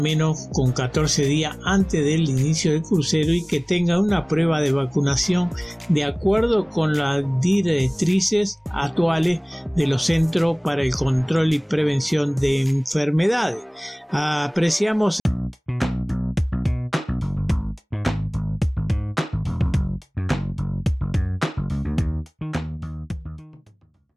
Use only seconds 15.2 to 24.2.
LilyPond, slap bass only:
\new Staff \with { instrumentName = "Slap bass" } { \clef bass \time 4/4 \key ces \lydian \tempo 4 = 107 b,,8 r16 b,16 b,,8 b,,8 r16 b,,16 b,8 r16 b,,16 fis,,16 g,,16 | gis,,8 r16 gis,16 gis,,8 gis,,8 r16 gis,,16 gis,8 r16 gis,,16 e,,16 f,,16 | ges,,8 r16 ges,16 ges,,8 ges,,8 r16 ges,,16 ges,8 r16 ges,,16 des,16 d,16 | ees,8 r16 ees16 ees,8 ees,8 r16 ees,16 ees8 r16 ees,16 des,16 d,16 | }